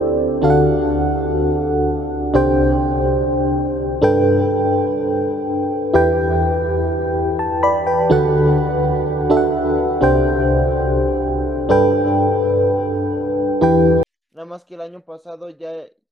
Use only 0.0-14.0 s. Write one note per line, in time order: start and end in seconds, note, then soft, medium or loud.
0.00 0.39 D2 medium
0.00 0.39 D3 medium
0.00 0.38 C4 medium
0.00 0.39 D4 medium
0.00 0.45 E4 medium
0.00 0.39 G4 medium
0.00 0.39 A4 medium
0.00 0.45 C5 medium
0.00 0.40 D5 medium
0.42 2.31 D2 medium
0.42 2.31 D3 medium
0.42 2.30 D4 medium
0.42 2.31 F#4 medium
0.42 2.31 A4 medium
0.42 0.49 F5 medium
0.50 2.35 F#5 medium
2.34 3.99 C2 medium
2.34 3.99 C3 medium
2.34 3.99 D4 medium
2.34 3.99 G4 medium
2.34 4.00 C5 medium
2.34 4.00 G5 medium
4.02 5.91 G2 medium
4.02 5.90 D4 medium
4.02 5.91 A4 medium
4.02 5.91 B4 medium
4.02 5.92 G5 medium
5.94 7.83 E2 medium
5.94 7.83 E3 medium
5.94 7.82 E4 medium
5.94 7.83 G4 medium
5.94 7.36 B4 medium
5.94 7.36 G5 medium
7.39 7.62 A5 medium
7.63 7.86 D5 medium
7.63 7.86 B5 medium
7.87 8.33 B4 medium
7.87 8.32 G5 medium
8.10 9.99 D2 medium
8.10 9.99 D3 medium
8.10 9.28 D4 medium
8.10 9.28 F#4 medium
8.10 9.29 A4 medium
8.10 9.29 F#5 medium
9.30 10.00 D4 medium
9.30 10.03 F#4 soft
9.30 10.03 A4 soft
9.30 9.37 E5 soft
9.37 10.06 F#5 medium
10.01 11.66 C2 medium
10.01 11.66 C3 medium
10.01 11.66 D4 medium
10.01 11.67 G4 medium
10.01 11.67 C5 medium
10.01 11.68 G5 medium
11.69 13.59 G2 medium
11.69 13.58 D4 medium
11.69 13.58 A4 medium
11.69 13.59 B4 medium
11.69 13.59 G5 medium
13.61 14.03 E2 medium
13.61 14.03 E3 medium
13.61 14.03 E4 medium
13.61 14.03 G4 medium
13.61 14.03 B4 medium
13.61 14.03 G5 medium